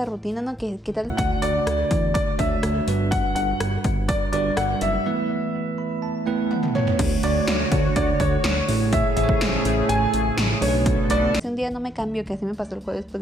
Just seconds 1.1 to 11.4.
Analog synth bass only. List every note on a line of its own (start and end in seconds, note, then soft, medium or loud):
1.18 1.36 D2 loud
1.43 1.60 D2 loud
1.66 1.84 D2 loud
1.91 2.17 E2 medium
2.39 2.57 D2 medium
2.63 2.81 D2 loud
2.87 3.22 G1 medium
3.36 3.53 G1 medium
3.60 3.78 G1 loud
3.84 4.11 G1 medium
4.33 4.50 G1 loud
4.57 4.74 G1 loud
4.81 4.99 F#1 medium
6.99 7.17 D2 loud
7.23 7.41 D2 loud
7.47 7.65 D2 loud
7.72 7.89 D2 loud
7.96 8.13 D2 medium
8.20 8.37 D2 medium
8.44 8.61 D2 loud
8.68 9.03 A1 loud
9.16 9.34 A1 loud
9.41 9.58 A1 loud
9.65 9.82 A1 medium
9.89 10.06 A1 loud
10.13 10.31 A1 medium
10.37 10.55 A1 loud
10.61 10.96 B1 loud
11.10 11.27 B1 medium
11.34 11.40 B1 medium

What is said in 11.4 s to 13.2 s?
si un día no me cambio? Que así me pasó el jueves, después